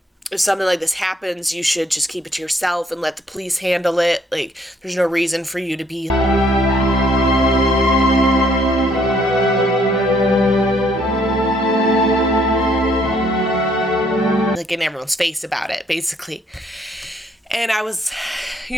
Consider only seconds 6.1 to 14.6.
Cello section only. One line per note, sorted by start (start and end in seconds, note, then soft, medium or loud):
6.10 6.24 F#3 medium
6.24 6.81 G3 medium
6.81 8.92 C4 medium
8.92 9.92 F#3 medium
9.95 10.99 G3 medium
10.99 12.56 A3 medium
12.56 13.08 C4 medium
13.08 14.11 F#3 medium
14.15 14.55 G3 medium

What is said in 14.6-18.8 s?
like in everyone's face about it, basically." And I was, you